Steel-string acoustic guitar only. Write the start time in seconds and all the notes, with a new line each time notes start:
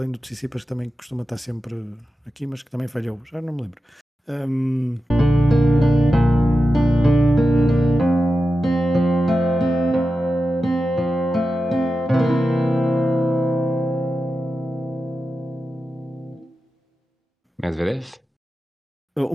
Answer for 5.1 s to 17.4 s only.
Already playing: D4
5.19 D3
5.51 A#3
5.81 D4
6.13 A#2
6.75 D4
7.04 D3
7.37 A#3
7.69 D4
8.00 F2
8.64 C4
8.95 F3
9.28 A3
9.61 C4
9.94 F2
10.63 C4
10.97 F3
11.34 A3
11.71 C4
12.09 C3
12.14 E3
12.19 A#3
12.24 C4
12.29 E4